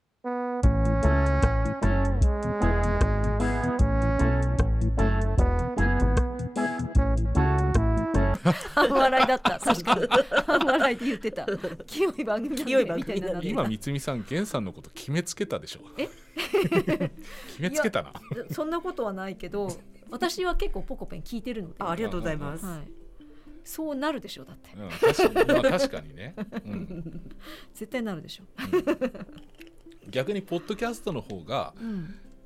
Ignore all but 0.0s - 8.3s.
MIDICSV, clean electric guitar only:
0, 0, Header, 1, 3, 480
1, 0, Start_track
1, 0, Key_signature, 3, "major"
1, 0, Tempo, 790097
1, 386, Time_signature, 4, 2, 24, 8
1, 5068, End_track
2, 0, Start_track
2, 0, Title_t, "Clean electric guitar"
2, 0, Program_c, 0, 27
2, 625, Note_on_c, 0, 61, 68
2, 629, Note_on_c, 0, 64, 79
2, 634, Note_on_c, 0, 69, 85
2, 752, Note_off_c, 0, 61, 0
2, 754, Note_off_c, 0, 64, 0
2, 757, Note_off_c, 0, 69, 0
2, 1101, Note_on_c, 0, 61, 81
2, 1106, Note_on_c, 0, 64, 79
2, 1110, Note_on_c, 0, 69, 94
2, 1230, Note_off_c, 0, 61, 0
2, 1233, Note_off_c, 0, 64, 0
2, 1235, Note_off_c, 0, 69, 0
2, 1581, Note_on_c, 0, 59, 73
2, 1586, Note_on_c, 0, 64, 81
2, 1590, Note_on_c, 0, 68, 90
2, 1710, Note_off_c, 0, 59, 0
2, 1713, Note_off_c, 0, 64, 0
2, 1715, Note_off_c, 0, 68, 0
2, 2062, Note_on_c, 0, 59, 84
2, 2067, Note_on_c, 0, 64, 90
2, 2071, Note_on_c, 0, 68, 83
2, 2190, Note_off_c, 0, 68, 0
2, 2191, Note_off_c, 0, 59, 0
2, 2193, Note_off_c, 0, 64, 0
2, 2197, Note_on_c, 0, 68, 60
2, 2201, Note_on_c, 0, 64, 57
2, 2206, Note_on_c, 0, 59, 52
2, 2274, Note_off_c, 0, 68, 0
2, 2276, Note_off_c, 0, 64, 0
2, 2279, Note_off_c, 0, 59, 0
2, 2541, Note_on_c, 0, 61, 77
2, 2545, Note_on_c, 0, 64, 81
2, 2551, Note_on_c, 0, 69, 84
2, 2670, Note_off_c, 0, 61, 0
2, 2672, Note_off_c, 0, 64, 0
2, 2675, Note_off_c, 0, 69, 0
2, 3019, Note_on_c, 0, 61, 81
2, 3025, Note_on_c, 0, 64, 99
2, 3029, Note_on_c, 0, 69, 91
2, 3149, Note_off_c, 0, 61, 0
2, 3152, Note_off_c, 0, 64, 0
2, 3154, Note_off_c, 0, 69, 0
2, 3502, Note_on_c, 0, 59, 74
2, 3506, Note_on_c, 0, 64, 83
2, 3511, Note_on_c, 0, 68, 93
2, 3631, Note_off_c, 0, 59, 0
2, 3633, Note_off_c, 0, 64, 0
2, 3635, Note_off_c, 0, 68, 0
2, 3986, Note_on_c, 0, 59, 81
2, 3991, Note_on_c, 0, 64, 93
2, 3995, Note_on_c, 0, 68, 89
2, 4112, Note_off_c, 0, 59, 0
2, 4115, Note_off_c, 0, 64, 0
2, 4115, Note_off_c, 0, 68, 0
2, 4465, Note_on_c, 0, 61, 84
2, 4469, Note_on_c, 0, 64, 86
2, 4475, Note_on_c, 0, 69, 96
2, 4592, Note_off_c, 0, 61, 0
2, 4594, Note_off_c, 0, 64, 0
2, 4597, Note_off_c, 0, 69, 0
2, 4943, Note_on_c, 0, 61, 76
2, 4950, Note_on_c, 0, 64, 86
2, 4955, Note_on_c, 0, 69, 86
2, 5068, Note_off_c, 0, 61, 0
2, 5068, Note_off_c, 0, 64, 0
2, 5068, Note_off_c, 0, 69, 0
2, 5068, End_track
3, 0, Start_track
3, 0, Title_t, "Muted clean electric guitar strokes"
3, 4122, Note_on_c, 9, 29, 51
3, 4183, Note_off_c, 9, 29, 0
3, 5068, End_track
0, 0, End_of_file